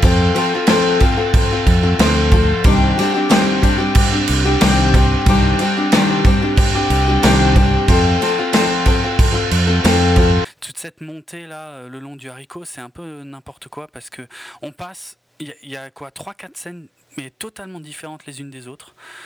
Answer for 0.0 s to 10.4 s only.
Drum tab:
CC |xxxxxxxx|xxxxxxxx|xxxxxxxx|xxxxxxxx|
SD |--o---o-|-oo---o-|--o---o-|-oo---o-|
BD |o--ooo-o|o--oo--o|o--oo--o|o--oo--o|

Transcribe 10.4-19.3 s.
toute cette montée là, euh, le long du haricot, c'est un peu n'importe quoi parce que on passe. Il y, a quoi 3-4 scènes, mais totalement différentes les unes des autres.